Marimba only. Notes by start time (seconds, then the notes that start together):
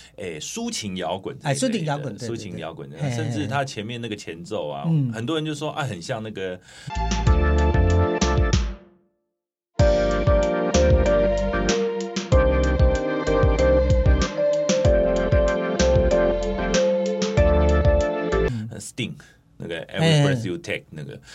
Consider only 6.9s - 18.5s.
9.80 D5
10.27 D5
10.74 C5
11.06 D5
11.69 A#4
12.32 C5
12.79 C5
13.27 A#4
13.59 C5
14.37 D5
14.69 C5
14.85 D5
15.32 D5
15.80 C5
16.11 D5
16.74 C5
17.37 D5
17.85 D5
18.32 G4